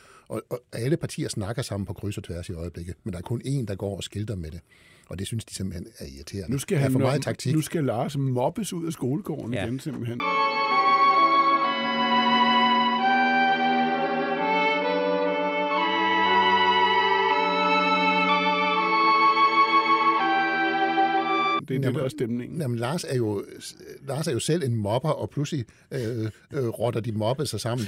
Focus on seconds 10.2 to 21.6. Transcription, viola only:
\new Staff \with { instrumentName = "Viola" } { \time 6/8 \key e \dorian \tempo 4. = 42 cis'2. | b8 b8 cis'8 d'4. | \key g \lydian e'8 fis'8 g'8 d'4. | e'2. | }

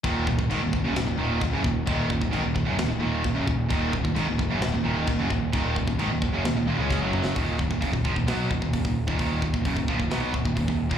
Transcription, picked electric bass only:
\new Staff \with { instrumentName = "Picked electric bass" } { \clef bass \time 4/4 \key ees \minor \tempo 4 = 131 ees,,8 ees,,16 ees,,16 aes,,16 ees,,16 ees,,16 ges,,16 ees,,16 ees,,16 ees,,8 ees,,16 ges,,16 ees,,8 | ees,,8 ees,,16 ees,,16 aes,,16 ees,,16 ees,,16 ges,,16 ees,,16 ees,,16 ees,,8 ees,,16 ges,,16 ees,,8 | ees,,8 ees,,16 ees,,16 aes,,16 ees,,16 ees,,16 ges,,16 ees,,16 ees,,16 ees,,8 ees,,16 ges,,16 ees,,8 | ees,,8 ees,,16 ees,,16 aes,,16 ees,,16 ees,,16 ges,,16 ees,,16 ees,,16 ees,,16 des,8 ges,,8. |
ees,,8 ees,,16 ees,,16 ges,,16 ees,,16 bes,,16 ees,,16 ces,8 ees,,16 ees,,16 ees,,16 ees,,8 ees,,16 | ees,,8 ees,,16 ees,,16 ges,,16 ees,,16 bes,,16 ees,,16 ces,8 ees,,16 ees,,16 ees,,16 ees,,8 ees,,16 | }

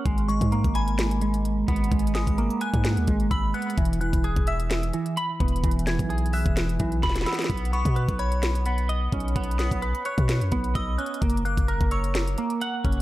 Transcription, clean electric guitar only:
\new Staff \with { instrumentName = "Clean electric guitar" } { \time 4/4 \key gis \minor \tempo 4 = 129 gis8 gis8 ais8 gis''4 gis4 b8 | gis8 gis8 ais8 gis''4 gis8 b''8 b8 | e8 e8 gis'8 e''4 e8 b''8 b8 | e8 e8 gis'8 e''4 e8 b''8 b8 |
b8 b8 b'8 cis''4 b8 dis''8 cis'8 | b8 b8 b'8 cis''4 b8 dis''8 cis'8 | ais8 ais8 ais'8 cis''4 ais8 fis''8 cis'8 | }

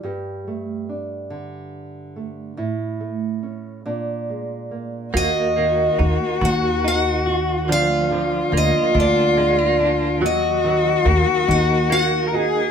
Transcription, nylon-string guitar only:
\new Staff \with { instrumentName = "Nylon-string guitar" } { \time 6/8 \key bes \lydian \tempo 4. = 47 << { <g g'>8 a8 d'4. a8 | e'8 a8 cis'8 d'8 aes8 bes8 | \key ees \minor ges'4 bes4 ges'8 ges'8 | d'4 bes4 d'8 d'8 |
ges'4 bes4 ges'8 ges'8 | } \\ { g,4. d4. | a,4. bes,4. | ees,8 ees4 ees4. | d,8 d4 d4. |
ees,8 ees4 ees4. | } >> }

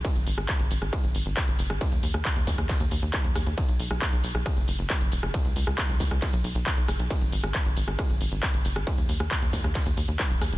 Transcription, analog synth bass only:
\new Staff \with { instrumentName = "Analog synth bass" } { \clef bass \time 4/4 \key b \major \tempo 4 = 136 r16 gis,,16 gis,,16 gis,,16 r16 gis,,16 gis,,16 gis,,16 r16 gis,,16 gis,,16 gis,,16 r16 gis,,16 fis,,16 gis,,16 | r16 dis,16 dis,16 dis,16 r16 dis,16 dis,16 dis,16 r16 dis,16 dis,16 dis,16 r16 dis,16 dis,16 dis,16 | r16 b,,16 b,,16 b,,16 r16 b,,16 b,,16 b,,16 r16 fis,,16 fis,,16 fis,,16 r16 fis,,16 e,,16 fis,,16 | r16 cis,16 cis,16 cis,16 r16 cis,16 cis,16 cis,16 r16 b,,16 b,,16 b,,16 r16 b,,16 fis,,16 b,,16 |
r16 gis,,16 gis,,16 gis,,16 r16 gis,,16 gis,,16 gis,,16 r16 gis,,16 gis,,16 gis,,16 r16 gis,,16 fis,,16 gis,,16 | r16 dis,16 dis,16 dis,16 r16 dis,16 dis,16 dis,16 r16 dis,16 dis,16 dis,16 r16 dis,,16 dis,16 dis,,16 | }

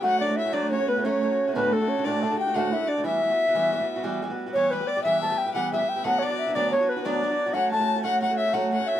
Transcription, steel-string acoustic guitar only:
\new Staff \with { instrumentName = "Steel-string acoustic guitar" } { \time 9/8 \key e \dorian \tempo 4. = 120 <fis a cis' fis'>8 <fis a cis' fis'>16 <a cis' fis'>8 <a cis' fis'>16 <fis a cis' fis'>8 <fis a cis' fis'>16 <a cis' fis'>8 <a cis' fis'>16 <fis a cis' fis'>8 <fis a cis' fis'>16 <a cis' fis'>8 <a cis' fis'>16 | <d, a, d a d' fis'>8 <d a d' fis'>16 <d a d' fis'>8 <d a d' fis'>16 <d, a, d a d' fis'>8 <d a d' fis'>16 <d a d' fis'>8 <d a d' fis'>16 <d, a, d a d' fis'>8 <d a d' fis'>16 <d a d' fis'>8 <d a d' fis'>16 | <e g b fis'>8 <e g b fis'>16 <g b fis'>8 <g b fis'>16 <e g b fis'>8 <e g b fis'>16 <g b fis'>8 <g b fis'>16 <e g b fis'>8 <e g b fis'>16 <g b fis'>8 <g b fis'>16 | <e g b g'>8 <e g b g'>16 <g b g'>8 <g b g'>16 <e g b g'>8 <e g b g'>16 <g b g'>8 <g b g'>16 <e g b g'>8 <e g b g'>16 <g b g'>8 <g b g'>16 |
<d, d fis b d' fis'>8 <fis b d' fis'>16 <fis b d' fis'>8 <fis b d' fis'>16 <d, d fis b d' fis'>8 <fis b d' fis'>16 <fis b d' fis'>8 <fis b d' fis'>16 <d, d fis b d' fis'>8 <fis b d' fis'>16 <fis b d' fis'>8 <fis b d' fis'>16 | <fis a cis' fis'>8 <fis a cis' fis'>16 <a cis' fis'>8 <a cis' fis'>16 <fis a cis' fis'>8 <fis a cis' fis'>16 <a cis' fis'>8 <a cis' fis'>16 <fis a cis' fis'>8 <fis a cis' fis'>16 <a cis' fis'>8 <a cis' fis'>16 | }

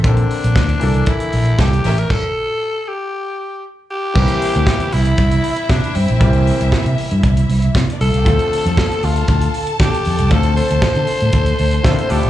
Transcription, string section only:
\new Staff \with { instrumentName = "String section" } { \time 4/4 \key c \mixolydian \tempo 4 = 117 r2. <bes a' e''>16 r16 <cis' bes' e''>8 | r1 | <e' e''>1~ | <e' e''>2.~ \tuplet 3/2 { <e' e''>16 r16 <d' d''>16 <e' e''>16 <f' f''>16 <g' g''>16 } |
<a' a''>1~ | <a' a''>2. \tuplet 3/2 { <a a'>16 <bes bes'>16 <c' c''>16 <d' d''>16 <e' e''>16 r16 } | }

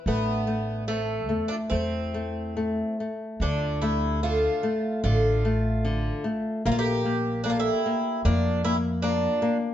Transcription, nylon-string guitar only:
\new Staff \with { instrumentName = "Nylon-string guitar" } { \time 4/4 \key a \minor \tempo 4 = 74 a8 a8 a8 a8 a8 a8 a8 a8 | \key d \minor d8 a8 d8 a8 d8 a8 d8 a8 | bes8 bes8 bes8 bes8 bes8 bes8 bes8 bes8 | }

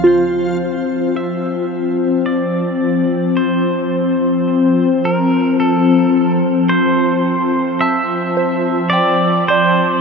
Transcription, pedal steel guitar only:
\new Staff \with { instrumentName = "Pedal steel guitar" } { \time 3/4 \key d \minor \tempo 4 = 54 c''4 e''4 d''4 | c''4. bes'8 a'8. r16 | c''4 e''4 d''8 c''8 | }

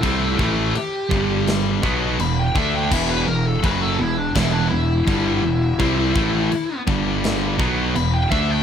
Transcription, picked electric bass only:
\new Staff \with { instrumentName = "Picked electric bass" } { \clef bass \time 4/4 \key e \minor \tempo 4 = 83 c,8 a,,8 r8 g,,4 b,,8 e,,8 d,8 | e,,8 e,,8 fis,,8 e,,8 e,,8 e,,8 g,,8 e,,8 | c,8 a,,8 r8 g,,4 b,,8 e,,8 d,8 | }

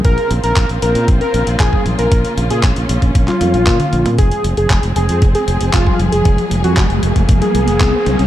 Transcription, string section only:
\new Staff \with { instrumentName = "String section" } { \time 4/4 \key f \phrygian \tempo 4 = 116 << { <des bes f'>1~ | <des bes f'>1 | <f aes aes'>1~ | <f aes aes'>1 | } \\ { c'1 | des'1 | c'1 | bes1 | } >> }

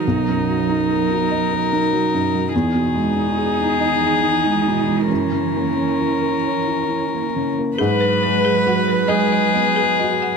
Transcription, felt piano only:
<<
  \new Staff \with { instrumentName = "Felt piano" } { \time 6/8 \key gis \minor \tempo 4. = 46 r2. | r2. | r2. | r4. dis''4. | }
  \new Staff \with { instrumentName = "Felt piano" } { \time 6/8 \key gis \minor b,,16 fis,16 fis16 dis'16 ais'16 fis'16 dis''16 ais'16 dis'16 fis16 fis,16 fis16 | e,16 b,16 gis16 dis'16 gis'16 dis'16 dis''16 gis'16 dis'16 gis16 b,16 gis16 | fis,16 cis16 ais16 cis'16 e'16 ais'16 cis''16 e'16 cis'16 ais16 cis16 ais16 | gis,8 gis8 fis'8 gis8 b8 fis'8 | }
>>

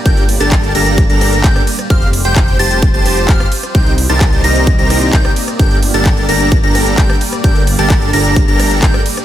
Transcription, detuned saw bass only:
\new Staff \with { instrumentName = "Detuned saw bass" } { \clef bass \time 4/4 \key g \minor \tempo 4 = 130 g,,8. g,,8. g,,8. g,,8. g,,16 r8. | f,,8. f,,8. f,,8. f,,8. f,,16 r8. | c,8. c,8. c,8. c,8. c,16 r8. | g,,8. g,,8. g,,8. g,,8. g,,16 r8. |
g,,8. g,,8. g,,8. g,,8. g,,16 r8. | }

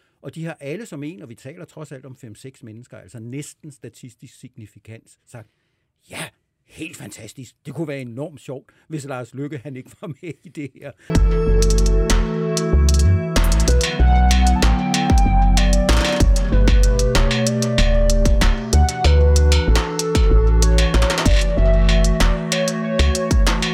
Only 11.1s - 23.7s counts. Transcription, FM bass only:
\new Staff \with { instrumentName = "FM bass" } { \clef bass \time 4/4 \key b \minor \tempo 4 = 95 fis,,16 r16 fis,,8. r16 e,,16 r8. cis,8 fis,16 r16 e,,16 a,,16 | b,,16 r16 b,,8. r16 a,,16 r8. fis,,8. r16 a,,16 r16 | g,,16 r16 g,,8. r16 d,,16 r8. d,,8. r16 d,,16 r16 | d,16 r16 d,8. r16 a,,16 r8. a,,8. r16 a,,16 r16 |
fis,,16 r16 fis,,8. r16 e,,16 r4 cis,16 r4 | }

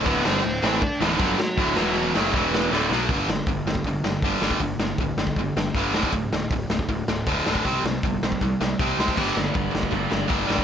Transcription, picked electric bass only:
\new Staff \with { instrumentName = "Picked electric bass" } { \clef bass \time 4/4 \key d \mixolydian \tempo 4 = 158 d,,8 g,,8 d,,8 a,,8 r8 d,,8 g,,8 r8 | d,,8 e,,4 fis,,8 e,,4 d,,8 b,,8 | \key g \lydian g,,8 g,,8 g,,8 g,,8 g,,8 g,,8 g,,8 g,,8 | g,,8 g,,8 d,,8 g,,8 g,,8 g,,8 g,,8 d,,8 |
d,,8 d,,8 d,,8 d,,8 d,,8 d,,8 d,,8 d,,8 | c,8 c,8 g,,8 c,8 c,8 c,8 c,8 c,8 | g,,8 g,,8 g,,8 g,,8 g,,8 g,,8 g,,8 g,,8 | }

